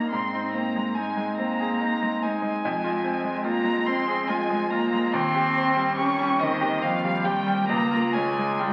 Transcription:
Already playing: G2 A#3 C#4 D#4
0.10 G#2 C4 C6
0.34 D#4
0.54 A#3 C4 A#5
0.76 G#3
0.95 G#3 D#4 G#5
1.17 G#3
1.37 A#3 C4 A#5
1.60 G#4
1.81 D#4
2.02 G#3
2.22 G#3 D#4 G#5
2.42 G#3
2.65 F2
2.84 F4
3.04 C4
3.24 G#3
3.44 A#3 F4 A#5
3.64 G#3
3.86 C4 C6
4.07 G#4
4.28 G#3 F4 G#5
4.50 G#3
4.71 A#3 F4 A#5
4.92 G#3
5.12 D#2 C4 C6
5.35 G4
5.57 C4
5.76 G3
5.97 C#4 G4 C#6
6.19 G3
6.40 D#3 C4 D#5
6.61 G4
6.82 F3 C4 F5
7.05 G3
7.24 G3 G4 G5
7.47 G3
7.68 C#2 A#3 A#5
7.91 F4
8.13 G#3 C#4 G#5
8.39 G#3
8.60 G3 F4 G5

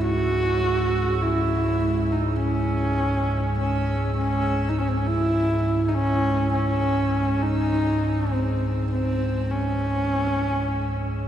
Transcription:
Already playing: C#2 G#2 G#3 C#4 G#4 E6
0.01 F#4
1.22 E4
2.12 D#4
2.40 C#4
3.60 C#4
4.18 C#4
4.69 D#4
4.78 C#4
4.88 C4
4.97 C#4
5.07 E4
5.88 D#4
5.95 C#4
6.53 C#4
7.42 D#4
8.32 C4
8.92 C4
9.51 C#4

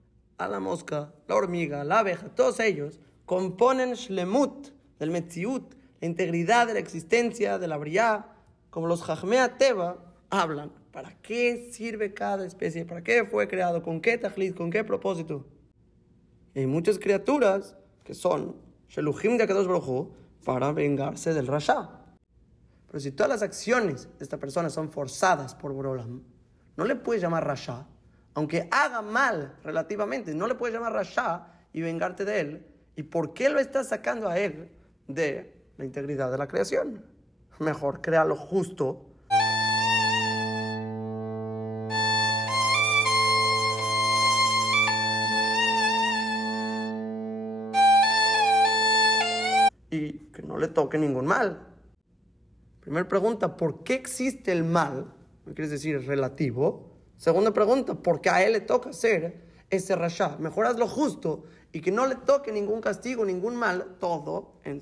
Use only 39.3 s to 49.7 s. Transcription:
Already playing: A2 A3 G5
39.40 A5
39.85 A#5
39.97 A5
40.11 A#5
40.23 A5
41.92 A5
42.50 C6
42.74 D6
43.06 C6
43.81 C6
44.73 D6
44.87 A5
45.26 A2 A3
45.56 A#5
45.74 A5
45.95 A#5
46.13 A5
47.75 G5
48.03 A5
48.34 G5
48.65 A5
49.21 F5
49.42 F#5
49.55 G5

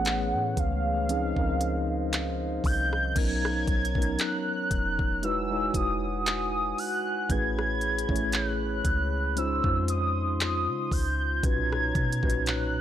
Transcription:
Already playing: A1 E3 A3 B3 C#4 G#4 B4 C#5 F#5
0.05 clap, closed hi-hat
0.34 A2
0.57 C#2 F5, kick, closed hi-hat
1.09 F3 C4 C#4 D#4 G#4 C5 D#5 F5, closed hi-hat
1.36 C#2 F3 C4 C#4 D#4 A#4, kick
1.61 closed hi-hat
2.13 clap, closed hi-hat
2.64 C2 G6, kick, open hi-hat
2.93 cross-stick
3.16 B1 F#3 B3 C#4 D#4 A#4 C#5 A#5 G#6, kick, closed hi-hat, crash
3.45 cross-stick
3.67 B1, kick, closed hi-hat
3.85 closed hi-hat
3.95 F#3 B3 C#4 D#4 A#4, kick
4.02 closed hi-hat
4.19 F#6, clap, closed hi-hat
4.71 E1, kick, closed hi-hat
4.99 kick
5.22 G#3 D#4 E4 F#4 B4 F#5 G#5 E6, closed hi-hat
5.50 G#3 D#4 E4 F#4 C#5
5.74 E1 D#6, kick, closed hi-hat
6.26 D#6, clap, closed hi-hat
6.78 F#6, open hi-hat
7.29 A1 A3 C#4 E4 G#4 B4 C#5 B5 G#6, kick, closed hi-hat
7.59 cross-stick
7.81 closed hi-hat
7.98 closed hi-hat
8.09 A1 A3 C#4 E4 G#4 C#5, kick
8.16 closed hi-hat
8.32 F#6, clap, closed hi-hat
8.85 C#2, kick, closed hi-hat
9.36 G#3 C#4 D#4 F4 C5 C6 E6, closed hi-hat
9.64 F2 G#3 C#4 D#4 F4 C5, kick
9.88 D#6, closed hi-hat
10.40 D#6, clap, closed hi-hat
10.68 C#3
10.91 C#2 G6, kick, open hi-hat
11.43 B1 A#2 C#4 D#4 F#4 B4 C#5 A#5 G#6, kick, closed hi-hat
11.72 cross-stick
11.95 B2, kick, closed hi-hat
12.12 closed hi-hat
12.23 B1 A#2 C#4 D#4 F#4 B4, kick
12.30 closed hi-hat
12.46 F#6, clap, closed hi-hat

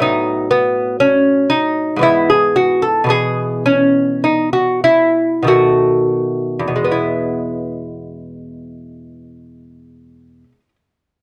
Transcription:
Already playing: A2 F#3
0.00 B3 D#4
0.51 B3
1.00 C#4
1.50 D#4
1.96 G#2 E3
2.01 B3 E4
2.30 G#4
2.56 F#4
2.82 A4
3.04 B2 E3
3.09 B3 G#4
3.66 C#4
4.24 D#4
4.53 F#4
4.84 E4
5.43 B2 D#3
5.47 A3 F#4
6.59 E2
6.68 B2
6.76 G#3
6.84 B3
6.92 E4

